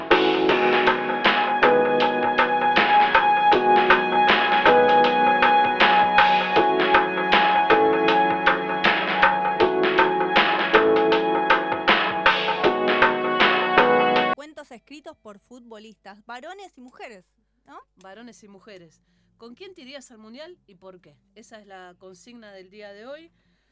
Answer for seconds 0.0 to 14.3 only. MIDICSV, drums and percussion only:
0, 0, Header, 1, 3, 480
1, 0, Start_track
1, 0, Tempo, 759494
1, 310, Time_signature, 4, 2, 24, 8
1, 9060, End_track
2, 0, Start_track
2, 0, Title_t, "Darbuka"
2, 71, Note_on_c, 9, 63, 82
2, 134, Note_off_c, 9, 63, 0
2, 216, Note_on_c, 9, 63, 33
2, 279, Note_off_c, 9, 63, 0
2, 310, Note_on_c, 9, 63, 49
2, 373, Note_off_c, 9, 63, 0
2, 552, Note_on_c, 9, 63, 84
2, 615, Note_off_c, 9, 63, 0
2, 689, Note_on_c, 9, 63, 39
2, 753, Note_off_c, 9, 63, 0
2, 790, Note_on_c, 9, 63, 44
2, 853, Note_off_c, 9, 63, 0
2, 931, Note_on_c, 9, 63, 38
2, 994, Note_off_c, 9, 63, 0
2, 1029, Note_on_c, 9, 63, 88
2, 1092, Note_off_c, 9, 63, 0
2, 1170, Note_on_c, 9, 63, 37
2, 1233, Note_off_c, 9, 63, 0
2, 1277, Note_on_c, 9, 63, 47
2, 1340, Note_off_c, 9, 63, 0
2, 1417, Note_on_c, 9, 63, 36
2, 1480, Note_off_c, 9, 63, 0
2, 1509, Note_on_c, 9, 63, 79
2, 1572, Note_off_c, 9, 63, 0
2, 1652, Note_on_c, 9, 63, 37
2, 1715, Note_off_c, 9, 63, 0
2, 1747, Note_on_c, 9, 63, 48
2, 1810, Note_off_c, 9, 63, 0
2, 1989, Note_on_c, 9, 63, 97
2, 2052, Note_off_c, 9, 63, 0
2, 2127, Note_on_c, 9, 63, 34
2, 2190, Note_off_c, 9, 63, 0
2, 2222, Note_on_c, 9, 63, 50
2, 2285, Note_off_c, 9, 63, 0
2, 2465, Note_on_c, 9, 63, 98
2, 2529, Note_off_c, 9, 63, 0
2, 2605, Note_on_c, 9, 63, 41
2, 2669, Note_off_c, 9, 63, 0
2, 2701, Note_on_c, 9, 63, 45
2, 2765, Note_off_c, 9, 63, 0
2, 2846, Note_on_c, 9, 63, 32
2, 2909, Note_off_c, 9, 63, 0
2, 2942, Note_on_c, 9, 63, 88
2, 3005, Note_off_c, 9, 63, 0
2, 3086, Note_on_c, 9, 63, 41
2, 3149, Note_off_c, 9, 63, 0
2, 3187, Note_on_c, 9, 63, 46
2, 3251, Note_off_c, 9, 63, 0
2, 3327, Note_on_c, 9, 63, 44
2, 3391, Note_off_c, 9, 63, 0
2, 3428, Note_on_c, 9, 63, 82
2, 3491, Note_off_c, 9, 63, 0
2, 3566, Note_on_c, 9, 63, 34
2, 3629, Note_off_c, 9, 63, 0
2, 3667, Note_on_c, 9, 63, 52
2, 3731, Note_off_c, 9, 63, 0
2, 3907, Note_on_c, 9, 63, 95
2, 3970, Note_off_c, 9, 63, 0
2, 4048, Note_on_c, 9, 63, 41
2, 4111, Note_off_c, 9, 63, 0
2, 4147, Note_on_c, 9, 63, 48
2, 4210, Note_off_c, 9, 63, 0
2, 4389, Note_on_c, 9, 63, 105
2, 4452, Note_off_c, 9, 63, 0
2, 4534, Note_on_c, 9, 63, 44
2, 4597, Note_off_c, 9, 63, 0
2, 4634, Note_on_c, 9, 63, 46
2, 4697, Note_off_c, 9, 63, 0
2, 4771, Note_on_c, 9, 63, 38
2, 4834, Note_off_c, 9, 63, 0
2, 4866, Note_on_c, 9, 63, 85
2, 4930, Note_off_c, 9, 63, 0
2, 5011, Note_on_c, 9, 63, 41
2, 5074, Note_off_c, 9, 63, 0
2, 5107, Note_on_c, 9, 63, 57
2, 5170, Note_off_c, 9, 63, 0
2, 5248, Note_on_c, 9, 63, 35
2, 5311, Note_off_c, 9, 63, 0
2, 5353, Note_on_c, 9, 63, 84
2, 5417, Note_off_c, 9, 63, 0
2, 5493, Note_on_c, 9, 63, 36
2, 5556, Note_off_c, 9, 63, 0
2, 5594, Note_on_c, 9, 63, 51
2, 5657, Note_off_c, 9, 63, 0
2, 5833, Note_on_c, 9, 63, 96
2, 5896, Note_off_c, 9, 63, 0
2, 5972, Note_on_c, 9, 63, 39
2, 6035, Note_off_c, 9, 63, 0
2, 6069, Note_on_c, 9, 63, 49
2, 6132, Note_off_c, 9, 63, 0
2, 6312, Note_on_c, 9, 63, 82
2, 6375, Note_off_c, 9, 63, 0
2, 6449, Note_on_c, 9, 63, 41
2, 6512, Note_off_c, 9, 63, 0
2, 6545, Note_on_c, 9, 63, 54
2, 6609, Note_off_c, 9, 63, 0
2, 6687, Note_on_c, 9, 63, 35
2, 6750, Note_off_c, 9, 63, 0
2, 6792, Note_on_c, 9, 63, 98
2, 6855, Note_off_c, 9, 63, 0
2, 6926, Note_on_c, 9, 63, 38
2, 6989, Note_off_c, 9, 63, 0
2, 7027, Note_on_c, 9, 63, 53
2, 7090, Note_off_c, 9, 63, 0
2, 7172, Note_on_c, 9, 63, 37
2, 7235, Note_off_c, 9, 63, 0
2, 7269, Note_on_c, 9, 63, 88
2, 7332, Note_off_c, 9, 63, 0
2, 7405, Note_on_c, 9, 63, 37
2, 7468, Note_off_c, 9, 63, 0
2, 7506, Note_on_c, 9, 63, 58
2, 7569, Note_off_c, 9, 63, 0
2, 7747, Note_on_c, 9, 63, 93
2, 7811, Note_off_c, 9, 63, 0
2, 7888, Note_on_c, 9, 63, 43
2, 7951, Note_off_c, 9, 63, 0
2, 7986, Note_on_c, 9, 63, 48
2, 8049, Note_off_c, 9, 63, 0
2, 8229, Note_on_c, 9, 63, 93
2, 8292, Note_off_c, 9, 63, 0
2, 8369, Note_on_c, 9, 63, 35
2, 8432, Note_off_c, 9, 63, 0
2, 8467, Note_on_c, 9, 63, 51
2, 8530, Note_off_c, 9, 63, 0
2, 8609, Note_on_c, 9, 63, 34
2, 8672, Note_off_c, 9, 63, 0
2, 8706, Note_on_c, 9, 63, 91
2, 8770, Note_off_c, 9, 63, 0
2, 8846, Note_on_c, 9, 63, 36
2, 8910, Note_off_c, 9, 63, 0
2, 8948, Note_on_c, 9, 63, 50
2, 9011, Note_off_c, 9, 63, 0
2, 9060, End_track
3, 0, Start_track
3, 0, Title_t, "Drums"
3, 70, Note_on_c, 9, 46, 79
3, 134, Note_off_c, 9, 46, 0
3, 309, Note_on_c, 9, 36, 109
3, 310, Note_on_c, 9, 42, 88
3, 310, Note_on_c, 9, 49, 94
3, 373, Note_off_c, 9, 36, 0
3, 373, Note_off_c, 9, 42, 0
3, 373, Note_off_c, 9, 49, 0
3, 460, Note_on_c, 9, 38, 49
3, 523, Note_off_c, 9, 38, 0
3, 547, Note_on_c, 9, 42, 71
3, 549, Note_on_c, 9, 36, 93
3, 611, Note_off_c, 9, 42, 0
3, 612, Note_off_c, 9, 36, 0
3, 786, Note_on_c, 9, 42, 90
3, 793, Note_on_c, 9, 38, 114
3, 850, Note_off_c, 9, 42, 0
3, 857, Note_off_c, 9, 38, 0
3, 1028, Note_on_c, 9, 42, 65
3, 1091, Note_off_c, 9, 42, 0
3, 1265, Note_on_c, 9, 42, 90
3, 1328, Note_off_c, 9, 42, 0
3, 1408, Note_on_c, 9, 36, 89
3, 1471, Note_off_c, 9, 36, 0
3, 1505, Note_on_c, 9, 42, 64
3, 1568, Note_off_c, 9, 42, 0
3, 1745, Note_on_c, 9, 42, 94
3, 1752, Note_on_c, 9, 38, 116
3, 1809, Note_off_c, 9, 42, 0
3, 1815, Note_off_c, 9, 38, 0
3, 1897, Note_on_c, 9, 38, 37
3, 1960, Note_off_c, 9, 38, 0
3, 1987, Note_on_c, 9, 42, 66
3, 2050, Note_off_c, 9, 42, 0
3, 2227, Note_on_c, 9, 42, 94
3, 2228, Note_on_c, 9, 36, 111
3, 2290, Note_off_c, 9, 42, 0
3, 2291, Note_off_c, 9, 36, 0
3, 2377, Note_on_c, 9, 38, 45
3, 2440, Note_off_c, 9, 38, 0
3, 2469, Note_on_c, 9, 42, 70
3, 2532, Note_off_c, 9, 42, 0
3, 2708, Note_on_c, 9, 42, 88
3, 2715, Note_on_c, 9, 38, 114
3, 2771, Note_off_c, 9, 42, 0
3, 2778, Note_off_c, 9, 38, 0
3, 2856, Note_on_c, 9, 38, 43
3, 2919, Note_off_c, 9, 38, 0
3, 2948, Note_on_c, 9, 42, 63
3, 3011, Note_off_c, 9, 42, 0
3, 3090, Note_on_c, 9, 42, 43
3, 3153, Note_off_c, 9, 42, 0
3, 3186, Note_on_c, 9, 42, 87
3, 3249, Note_off_c, 9, 42, 0
3, 3428, Note_on_c, 9, 42, 65
3, 3491, Note_off_c, 9, 42, 0
3, 3569, Note_on_c, 9, 36, 102
3, 3632, Note_off_c, 9, 36, 0
3, 3666, Note_on_c, 9, 42, 92
3, 3673, Note_on_c, 9, 38, 122
3, 3729, Note_off_c, 9, 42, 0
3, 3736, Note_off_c, 9, 38, 0
3, 3808, Note_on_c, 9, 36, 101
3, 3871, Note_off_c, 9, 36, 0
3, 3906, Note_on_c, 9, 46, 80
3, 3970, Note_off_c, 9, 46, 0
3, 4146, Note_on_c, 9, 42, 95
3, 4147, Note_on_c, 9, 36, 109
3, 4209, Note_off_c, 9, 42, 0
3, 4210, Note_off_c, 9, 36, 0
3, 4296, Note_on_c, 9, 38, 50
3, 4359, Note_off_c, 9, 38, 0
3, 4388, Note_on_c, 9, 36, 102
3, 4388, Note_on_c, 9, 42, 69
3, 4451, Note_off_c, 9, 36, 0
3, 4451, Note_off_c, 9, 42, 0
3, 4626, Note_on_c, 9, 42, 92
3, 4633, Note_on_c, 9, 38, 118
3, 4690, Note_off_c, 9, 42, 0
3, 4697, Note_off_c, 9, 38, 0
3, 4868, Note_on_c, 9, 42, 65
3, 4931, Note_off_c, 9, 42, 0
3, 5108, Note_on_c, 9, 42, 87
3, 5171, Note_off_c, 9, 42, 0
3, 5248, Note_on_c, 9, 36, 88
3, 5312, Note_off_c, 9, 36, 0
3, 5348, Note_on_c, 9, 42, 65
3, 5412, Note_off_c, 9, 42, 0
3, 5587, Note_on_c, 9, 42, 97
3, 5594, Note_on_c, 9, 38, 117
3, 5651, Note_off_c, 9, 42, 0
3, 5658, Note_off_c, 9, 38, 0
3, 5735, Note_on_c, 9, 38, 38
3, 5798, Note_off_c, 9, 38, 0
3, 5829, Note_on_c, 9, 42, 66
3, 5892, Note_off_c, 9, 42, 0
3, 6068, Note_on_c, 9, 36, 116
3, 6068, Note_on_c, 9, 42, 90
3, 6131, Note_off_c, 9, 36, 0
3, 6131, Note_off_c, 9, 42, 0
3, 6215, Note_on_c, 9, 38, 44
3, 6278, Note_off_c, 9, 38, 0
3, 6307, Note_on_c, 9, 42, 65
3, 6370, Note_off_c, 9, 42, 0
3, 6546, Note_on_c, 9, 42, 90
3, 6553, Note_on_c, 9, 38, 120
3, 6610, Note_off_c, 9, 42, 0
3, 6617, Note_off_c, 9, 38, 0
3, 6694, Note_on_c, 9, 38, 44
3, 6757, Note_off_c, 9, 38, 0
3, 6786, Note_on_c, 9, 42, 67
3, 6849, Note_off_c, 9, 42, 0
3, 6928, Note_on_c, 9, 42, 41
3, 6991, Note_off_c, 9, 42, 0
3, 7028, Note_on_c, 9, 42, 88
3, 7091, Note_off_c, 9, 42, 0
3, 7267, Note_on_c, 9, 42, 65
3, 7330, Note_off_c, 9, 42, 0
3, 7409, Note_on_c, 9, 36, 102
3, 7472, Note_off_c, 9, 36, 0
3, 7507, Note_on_c, 9, 42, 88
3, 7514, Note_on_c, 9, 38, 123
3, 7570, Note_off_c, 9, 42, 0
3, 7577, Note_off_c, 9, 38, 0
3, 7649, Note_on_c, 9, 36, 97
3, 7712, Note_off_c, 9, 36, 0
3, 7749, Note_on_c, 9, 46, 82
3, 7812, Note_off_c, 9, 46, 0
3, 7987, Note_on_c, 9, 36, 113
3, 7988, Note_on_c, 9, 42, 89
3, 8050, Note_off_c, 9, 36, 0
3, 8052, Note_off_c, 9, 42, 0
3, 8139, Note_on_c, 9, 38, 53
3, 8202, Note_off_c, 9, 38, 0
3, 8227, Note_on_c, 9, 36, 100
3, 8228, Note_on_c, 9, 42, 68
3, 8290, Note_off_c, 9, 36, 0
3, 8291, Note_off_c, 9, 42, 0
3, 8469, Note_on_c, 9, 42, 90
3, 8476, Note_on_c, 9, 38, 116
3, 8532, Note_off_c, 9, 42, 0
3, 8539, Note_off_c, 9, 38, 0
3, 8710, Note_on_c, 9, 42, 65
3, 8773, Note_off_c, 9, 42, 0
3, 8948, Note_on_c, 9, 42, 90
3, 9011, Note_off_c, 9, 42, 0
3, 9060, End_track
0, 0, End_of_file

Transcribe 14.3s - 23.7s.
Cuentos escritos por futbolistas, varones y mujeres, ¿no? varones y mujeres. ¿Con quién te irías al mundial y por qué? Esa es la consigna del día de hoy.